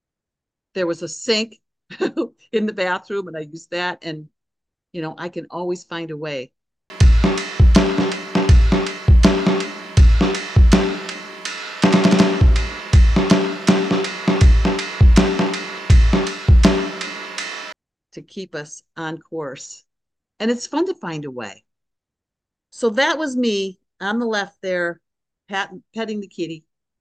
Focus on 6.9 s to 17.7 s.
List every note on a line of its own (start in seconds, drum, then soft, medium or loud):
7.00 kick loud
7.00 ride medium
7.24 snare soft
7.38 ride medium
7.60 kick medium
7.75 snare loud
7.75 ride medium
7.98 snare soft
8.12 ride medium
8.35 snare soft
8.49 kick loud
8.49 ride medium
8.72 snare soft
8.87 ride medium
9.08 kick medium
9.23 snare loud
9.23 ride medium
9.47 snare soft
9.60 ride medium
9.97 kick loud
9.97 ride medium
10.21 snare soft
10.35 ride medium
10.56 kick medium
10.72 snare loud
10.72 ride medium
11.09 ride medium
11.45 ride medium
11.82 snare medium
11.82 ride medium
11.93 snare medium
11.93 ride medium
12.04 snare medium
12.04 ride medium
12.11 snare medium
12.11 ride medium
12.19 snare loud
12.19 ride medium
12.41 kick medium
12.56 ride medium
12.93 kick loud
12.93 ride medium
13.16 snare soft
13.30 snare loud
13.30 ride medium
13.67 snare loud
13.67 ride medium
13.91 snare soft
14.04 ride medium
14.28 snare soft
14.41 kick loud
14.41 ride medium
14.65 snare soft
14.79 ride medium
15.01 kick medium
15.16 snare loud
15.16 ride medium
15.39 snare soft
15.54 ride medium
15.90 kick loud
15.90 ride medium
16.13 snare soft
16.27 ride medium
16.49 kick medium
16.63 snare loud
16.63 ride medium
17.01 ride medium
17.38 ride medium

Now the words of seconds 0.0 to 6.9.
there was a sink in the bathroom, and I used that. And you know, I can always find a way